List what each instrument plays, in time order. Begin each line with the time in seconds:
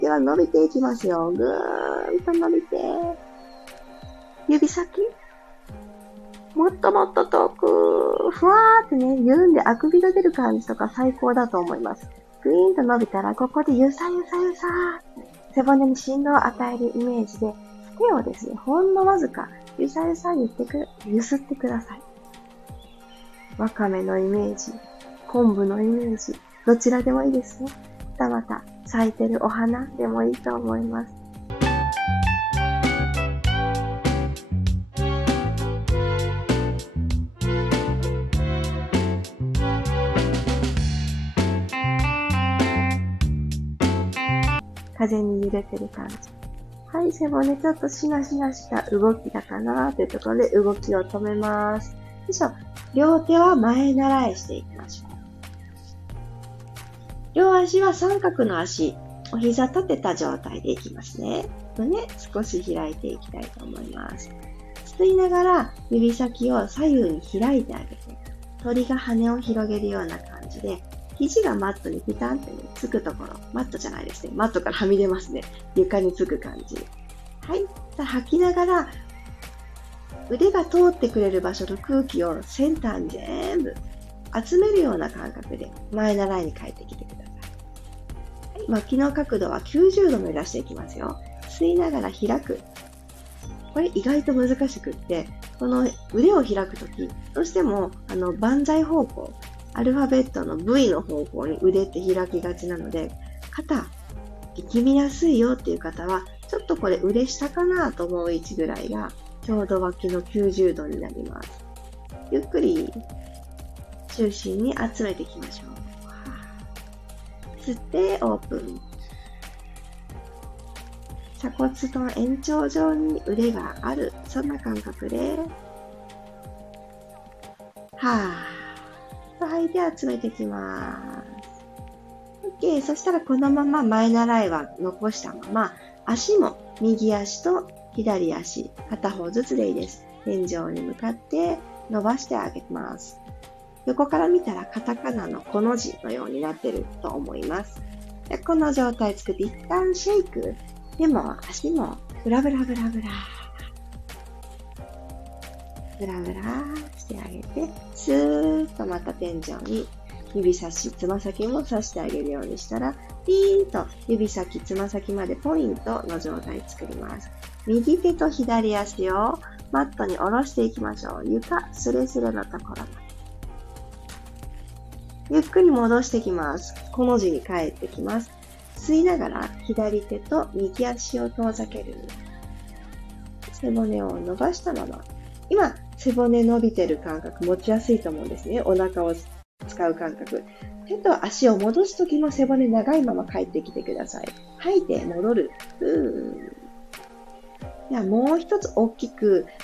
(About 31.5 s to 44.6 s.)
Already playing: string section C#4 G4 B4
31.61 fingered electric bass C#2, clean electric guitar E3 B3 C#4 G4, snare, closed hi-hat
31.66 clean electric guitar A5
31.92 closed hi-hat
31.97 clean electric guitar G5
32.08 fingered electric bass F#2
32.23 kick, closed hi-hat
32.27 clean electric guitar A5
32.52 fingered electric bass C#2, string section C#4 G4 C#5, closed hi-hat
32.57 clean electric guitar G5
32.83 clean electric guitar E3 B3 C#4 G4 F#5, snare, closed hi-hat
32.99 fingered electric bass C#2
33.14 string section C#4 G4 B4, clean electric guitar E5, closed hi-hat
33.44 fingered electric bass A1, string section C#4 G4 B4, clean electric guitar G5, kick, closed hi-hat
33.75 closed hi-hat
34.05 fingered electric bass C#2, clean electric guitar E3 B3 C#4 G4, snare, closed hi-hat
34.36 closed hi-hat
34.52 fingered electric bass F#2
34.67 kick, closed hi-hat
34.96 fingered electric bass C#2, string section C#4 G4 C#5, closed hi-hat
35.27 clean electric guitar E3 B3 C#4 G4, snare, closed hi-hat
35.44 fingered electric bass A1
35.58 string section C#4 G4 B4, closed hi-hat
35.87 fingered electric bass G1, string section F4 A4 B4, kick, closed hi-hat
36.19 closed hi-hat
36.49 fingered electric bass B1, clean electric guitar F3 B3 D4 A4, snare, closed hi-hat
36.79 closed hi-hat
36.96 fingered electric bass E2
37.10 kick, closed hi-hat
37.40 fingered electric bass B1, string section F4 A4 B4, closed hi-hat
37.71 clean electric guitar F3 B3 D4 A4, snare, closed hi-hat
37.88 fingered electric bass C2
38.01 string section F4 A4 B4, closed hi-hat
38.32 fingered electric bass D2, string section E4 F#4 C5, kick, closed hi-hat
38.64 closed hi-hat
38.93 fingered electric bass F#2, clean electric guitar F#3 C4 E4 A4, snare, closed hi-hat
39.24 closed hi-hat
39.40 fingered electric bass C3
39.55 fingered electric bass A1, string section C#4 G4 B4, kick, closed hi-hat
39.85 fingered electric bass C#2, string section C#4 G4 B4, closed hi-hat
40.16 fingered electric bass B1, clean electric guitar G3 C#4 E4 B4, snare
40.33 snare
40.46 fingered electric bass C#2, string section C#4 G4 B4, snare
40.63 snare
40.77 fingered electric bass D2, kick, crash
41.08 closed hi-hat
41.37 fingered electric bass F#2, clean electric guitar F#3 C4 E4 A4, snare, closed hi-hat
41.69 clean electric guitar C4, closed hi-hat
41.84 fingered electric bass C3
41.99 kick, closed hi-hat
42.04 clean electric guitar D4
42.30 fingered electric bass F#2, clean electric guitar C4, closed hi-hat
42.59 clean electric guitar F#3 C4 E4 A4, snare, closed hi-hat
42.64 clean electric guitar C4
42.76 fingered electric bass F#2
42.91 closed hi-hat
43.21 fingered electric bass D2, kick, closed hi-hat
43.52 closed hi-hat
43.81 fingered electric bass F#2, clean electric guitar F#3 C4 E4 A4, snare, closed hi-hat
44.13 clean electric guitar C4, closed hi-hat
44.29 fingered electric bass C3
44.43 kick, closed hi-hat
44.48 clean electric guitar D4